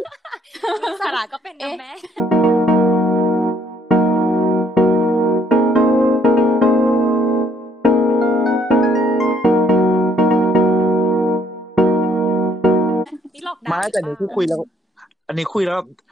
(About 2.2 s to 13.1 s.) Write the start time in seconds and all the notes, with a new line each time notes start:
2.31 F#3 A#3 D#4 F#4 A#4
2.43 F#3 A#3 D#4 F#4 A#4
2.68 F#3 A#3 D#4 F#4 A#4
3.91 F#3 A#3 D#4 F#4 A#4
4.77 F#3 A#3 D#4 F#4 A#4
5.51 A#3 C4 D#4 G#4 A#4
5.75 A#3 C4 D#4 G#4 C5
6.24 A#3 C4 D#4 G#4 A#4
6.37 A#3 C4 D#4 G#4 A#4
6.61 A#3 C4 D#4 G#4 C5
7.85 A#3 C4 D#4 G#4 A#4
8.21 F5
8.46 F#5
8.70 A#3 C4 D#4 G#4 A#4
8.83 G#5
8.95 A#5
9.20 C6
9.44 F#3 A#3 D#4 F#4 A#4
9.69 F#3 A#3 D#4 F#4 A#4
10.18 F#3 A#3 D#4 F#4 A#4
10.30 F#3 A#3 D#4 F#4 A#4
10.55 F#3 A#3 D#4 F#4 A#4
11.77 F#3 A#3 D#4 F#4 A#4
12.64 F#3 A#3 D#4 F#4 A#4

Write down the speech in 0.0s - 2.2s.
มีสาระก็เป็นนะเอ๊ะแม่